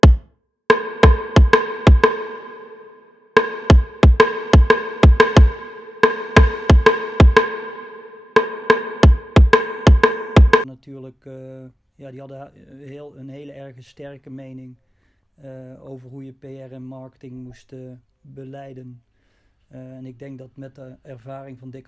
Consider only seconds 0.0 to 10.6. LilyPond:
\new DrumStaff \with { instrumentName = "Drums" } \drummode { \time 4/4 \tempo 4 = 90 bd4 ss8 <bd ss>8 bd16 ss8 bd16 ss4 | r4 ss8 bd8 bd16 ss8 bd16 ss8 bd16 ss16 | bd4 ss8 <bd ss>8 bd16 ss8 bd16 ss4 | r8 ss8 ss8 bd8 bd16 ss8 bd16 ss8 bd16 ss16 | }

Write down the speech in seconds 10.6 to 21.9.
natuurlijk, ja, die hadden heel, een hele erg sterke mening over hoe je PR en marketing moest beleiden. en ik denk dat met de ervaring van Dick